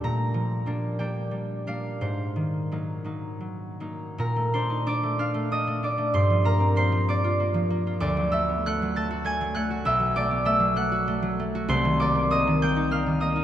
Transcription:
X:1
M:6/8
L:1/16
Q:3/8=64
K:Bb
V:1 name="Harp"
[gb]6 g4 f2 | c12 | [Bb]2 [cc']2 [dd']2 [ff']2 [ee']2 [dd']2 | [cc']2 [Bb]2 [cc']2 [dd']6 |
[dd']2 [=e=e']2 [^f^f']2 [aa']2 [_a_a']2 [ff']2 | [=e=e']2 [dd']2 [ee']2 [^f^f']6 | [cc']2 [dd']2 [ee']2 [gg']2 [ff']2 [ee']2 |]
V:2 name="Harp"
[B,,G,B,D]2 F,2 [G,B,D]2 [G,B,D]2 G,2 [G,B,D]2 | _A,,2 E,2 [_G,B,E]2 [G,B,E]2 G,2 [G,B,E]2 | B,, A, D E D A, D A, D A, D A, | G,, F, B, C B, F, B, F B, F, B, F |
D,, ^F, A, _C A, F, A, ^F A, F, A, F | =B,,, ^F, A, =B, A, F, A, ^F A, F, A, F | C,, E, B, C B, E, B, E B, E, B, E |]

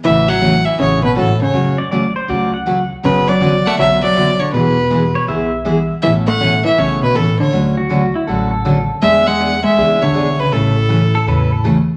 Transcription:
X:1
M:4/4
L:1/16
Q:"Swing" 1/4=160
K:A
V:1 name="Fiddle"
e2 f4 e2 c2 B2 A2 c2- | c2 z12 z2 | B2 d4 f2 e2 d4 c2 | B8 z8 |
e2 f4 e2 c2 B2 A2 c2- | c2 z12 z2 | e2 f4 e4 c4 B2 | A12 z4 |]
V:2 name="Pedal steel guitar"
z16 | z2 d2 d2 =c2 d2 f4- f z | z16 | z6 c2 e6- e z |
z16 | z2 F4 E2 A2 A4- A z | z16 | z6 A2 B2 A2 z4 |]
V:3 name="Steel-string acoustic guitar"
[C,E,A,CF]2 z2 [C,E,A,CF] z3 [C,E,A,CF]2 z2 [C,E,A,CF] z3 | [C,F,A,CF]2 z2 [C,F,A,CF] z3 [C,F,A,CF]2 z2 [C,F,A,CF] z3 | [D,F,B,CF]2 z2 [D,F,B,CF] z3 [D,F,B,CF]2 z2 [D,F,B,CF] z3 | [E,G,B,EG]2 z2 [E,G,B,EG] z3 [E,G,B,EG]2 z2 [E,G,B,EG] z3 |
[B,,E,A,CA]2 z2 [B,,E,A,CA] z3 [B,,E,A,CA]2 z2 [B,,E,A,CA] z3 | [D,F,A,CF]2 z2 [D,F,A,CF] z3 [D,F,A,CF]2 z2 [D,F,A,CF] z3 | [E,B,DG]2 z2 [E,B,DG] z3 [E,B,DG]2 z2 [E,B,DG] z3 | [C,E,A,CA]2 z2 [C,E,A,CA] z3 [C,E,A,CA]2 z2 [C,E,A,CA] z3 |]
V:4 name="Hollow-body jazz guitar" clef=bass
E,2 F,4 E,2 C,2 B,,2 A,,2 C,2- | C,2 z12 z2 | C,2 F,4 A,2 F,2 F,4 D,2 | B,,8 z8 |
E,2 A,4 E,2 C,2 B,,2 A,,2 D,2- | D,2 z12 z2 | G,2 G,4 G,4 D,4 C,2 | A,,12 z4 |]
V:5 name="Upright bass" clef=bass
A,,,8 A,,,4 G,,,4 | F,,,8 C,,8 | F,,,8 B,,,8 | E,,,8 B,,,8 |
A,,,8 B,,,4 C,,4 | D,,8 A,,,8 | E,,8 C,,4 B,,,4 | A,,,8 E,,8 |]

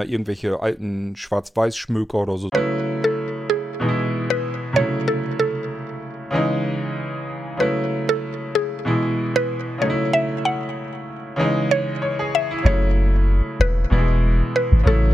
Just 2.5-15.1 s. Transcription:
X:1
M:4/4
L:1/16
Q:"Swing 16ths" 1/4=95
K:F#dor
V:1 name="Synth pluck"
B3 A3 G4- G B3 c2 | A2 A6 z8 | B3 A3 G4- G B3 c2 | e2 f8 c4 e2 |
c6 B6 B2 A2 |]
V:2 name="Grand piano"
z16 | z16 | z16 | z12 c G2 E- |
E z12 z3 |]
V:3 name="Grand piano" clef=bass
[C,F,A,E]8 [B,,E,G,DE]6 [^B,,C,F,A,E]2- | [^B,,C,F,A,E]8 [C,E,G,D]8 | [C,F,A,E]8 [B,,E,G,E]6 [C,F,A,DE]2- | [C,F,A,DE]8 [C,E,G,D]8 |
[C,F,A,E]8 [B,,E,=G,^G,E]6 [C,F,A,E]2 |]
V:4 name="Sub bass" clef=bass
z16 | z16 | z16 | z16 |
F,,,4- F,,, z E,,,2 E,,,4 z G,,, A,,,2 |]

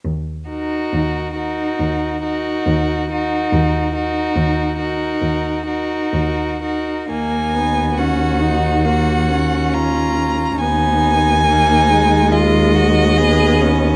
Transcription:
X:1
M:4/4
L:1/8
Q:1/4=69
K:Ebm
V:1 name="Violin"
z B2 B2 B2 B- | B B2 B2 B2 B | a2 g2 g2 b2 | a4 e4 |]
V:2 name="Violin"
z G2 G2 G2 G- | G G2 G2 G2 G | E2 G4 F2 | E2 E2 F G A D |]
V:3 name="Viola"
z E2 E2 E2 E- | E E2 E2 E2 E | B, C D E B, D3 | C2 B, A,3 C2 |]
V:4 name="Cello" clef=bass
E,,2 E,,2 E,,2 E,,2 | E,,2 E,,2 E,,2 E,,2 | E,,8 | E,,8 |]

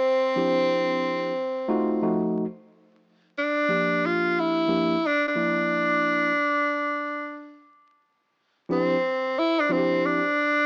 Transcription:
X:1
M:4/4
L:1/16
Q:"Swing 16ths" 1/4=90
K:Dm
V:1 name="Tenor saxophone"
C12- C2 z2 | z4 D4 F2 E4 D D- | D12- D2 z2 | z4 C4 E D C2 D4 |]
V:2 name="Tine electric piano"
z2 [F,CDEG]6 z2 [A,_EF^F]2 [=F,A,E_G]2 z2 | z6 [F,B,DG]6 [F,B,DG]2 z2 | [F,B,DE]6 z8 z2 | z4 [F,CDEG]2 z4 [F,CDE^FG]2 z4 |]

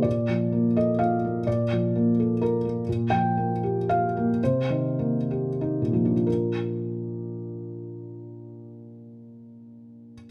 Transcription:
X:1
M:3/4
L:1/8
Q:1/4=110
K:Bb
V:1 name="Felt piano"
d3 e f2 | d4 B z | z g3 f2 | c6 |
[B,,F,DFB]6- | [B,,F,DFB]6 |]
V:2 name="Felt piano"
B,, F, B, A F B, | B,, F, B, A F B, | B,, F, B, G F B, | C, E, B, G E B, |
z6 | z6 |]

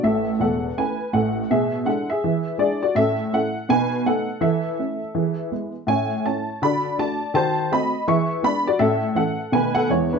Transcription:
X:1
M:4/4
L:1/8
Q:"Swing" 1/4=164
K:A
V:1 name="Honky-tonk piano"
[Ae]2 [Af]2 [Bg]2 [Af]2 | [Ge]2 [Af] [Ge]3 [Gd] [Fd] | [Ae]2 [Af]2 [Bg]2 [Af]2 | [Ae]6 z2 |
[cg]2 [ca]2 [db]2 [da]2 | [^Ba]2 [^d=b]2 [ec']2 [=db] [Fd] | [Ae]2 [Af]2 [Bg] [Af] [Ec] [DB] |]
V:2 name="Honky-tonk piano"
[A,,,A,,]2 [E,,,E,,]2 [A,CE]2 [A,,,A,,]2 | B,,2 [G,DE]2 [E,G]2 [G,DE]2 | [A,,C]2 [A,CE]2 [B,,^D]2 [A,B,D]2 | E,2 [A,CE]2 [E,G]2 [G,B,E]2 |
[A,,C]2 [A,CE]2 [D,F]2 [A,DF]2 | [^D,F]2 [A,^B,F]2 [E,G]2 [G,=B,=D]2 | [A,,C]2 [E,A,C]2 [B,,^D,A,B,^D]2 [E,,E,G,B,]2 |]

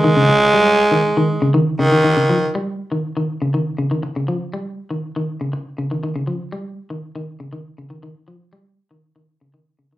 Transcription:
X:1
M:4/4
L:1/16
Q:1/4=120
K:Dblyd
V:1 name="Tenor saxophone" clef=bass
A,12 z2 E,2- | E,4 z12 | z16 | z16 |
z16 |]
V:2 name="Clean electric guitar" clef=bass
E, D, z2 G,2 z E,2 E,2 D, E,2 D, E, | E, D, F,2 G,2 z E,2 E,2 D, E,2 D, E, | z D, F,2 G,2 z E,2 E,2 D, z2 D, E, | E, D, F,2 G,2 z E,2 E,2 D, E,2 D, E, |
E, z F,2 G,2 z E,2 E,2 D, E,2 D, E, |]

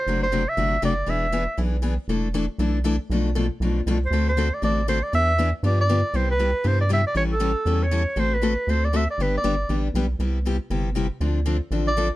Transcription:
X:1
M:4/4
L:1/8
Q:"Swing" 1/4=237
K:Ephr
V:1 name="Clarinet"
c c2 e3 d2 | e4 z4 | z8 | z6 z c- |
c c2 d d2 c d | e3 z d d3 | [K:C] c B3 c d e d | ^c A4 c3 |
c B3 c d e d | B d4 z3 | z8 | z4 z d2 z |]
V:2 name="Steel-string acoustic guitar"
[C,^F,A,D^F] z [C,F,A,DF] z [C,F,A,DF] z [C,F,A,DF] z | [E,B,D^G] z [E,B,DG] z [E,B,DG] z [E,B,DG] z | [E,A,DEA] z [E,A,DEA] z [E,A,DEA] z [E,A,DEA] z | [B,,F,A,DA] z [B,,F,A,DA] z [B,,F,A,DA] z [B,,F,A,DA] z |
[D,A,C^FA] z [D,A,CFA] z [D,A,CFA] z [D,A,CFA] z | [E,B,D^G] z [E,B,DG] z [D,F,B,D=G] z [D,F,B,DG] z | [K:C] [C,G,B,EG] z [C,G,B,EG] z [C,G,B,EG] z [C,G,B,EG] z | [E,G,^CEA] z [E,G,CEA] z [E,G,CEA] z [E,G,CEA] z |
[D,A,C^FA] z [D,A,CFA] z [D,A,CFA] z [D,A,CFA] z | [D,G,B,DG] z [D,G,B,DG] z [D,G,B,DG] z [D,G,B,DG] z | [C,G,B,EG] z [C,G,B,EG] z [C,G,B,EG] z [C,G,B,EG] z | [D,F,CDA] z [D,F,CDA] z [D,F,CDA] z [D,F,CDA] z |]
V:3 name="Analog synth bass" clef=bass
^F,,,4 G,,,2 F,,,2 | E,,,4 B,,,4 | E,,,4 B,,,4 | B,,,4 B,,,2 C,,2 |
D,,4 A,,,4 | E,,4 G,,4 | [K:C] C,,4 G,,4 | A,,,4 E,,4 |
A,,,4 D,,4 | G,,,2 G,,,2 A,,,2 B,,,2 | C,,4 G,,,4 | D,,4 A,,,4 |]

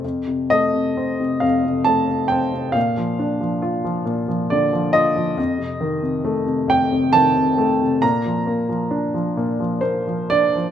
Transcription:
X:1
M:3/4
L:1/16
Q:1/4=68
K:Bb
V:1 name="Grand piano"
z2 e4 f2 a2 g2 | f6 z2 d2 e2- | e6 g2 a4 | b8 c2 d2 |]
V:2 name="Grand piano" clef=bass
F,, C, A, C, C C, F,, C, A, C, C C, | B,, F, D F, F F, B,, F, D, F, F F, | F,, C, E, C, A, C, F,, C, E, C, A, C, | B,, F, B, F, D F, B,, F, B, F, D F, |]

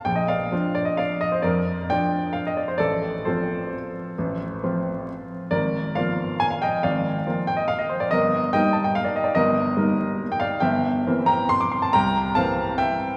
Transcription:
X:1
M:3/4
L:1/16
Q:1/4=137
K:Bb
V:1 name="Grand piano"
g e [df]4 d e [df]2 e c | [Bd]4 [dg]4 f e d c | [Ad]4 [Ac]8- | [Ac]8 z4 |
[Bd]4 [df]4 _a f [eg]2 | [df]6 g e f e c d | [Be]4 [eg]2 a g f d e d | [Be]8- [Be] g [df]2 |
[=eg]6 [gb]2 c' d' c' a | [gb]4 [fa]4 [=eg]4 |]
V:2 name="Grand piano" clef=bass
B,,,4 [F,DF]8 | F,,4 [F,DF]8 | A,,,4 [F,CF]8 | A,,,4 [F,CF]8 |
_A,,,4 [F,B,F]8 | _A,,,4 [F,B,F]8 | G,,,4 [G,B,E]8 | G,,,4 [G,B,E]8 |
G,,,4 [=E,B,C]8 | C,,4 [=E,B,C]8 |]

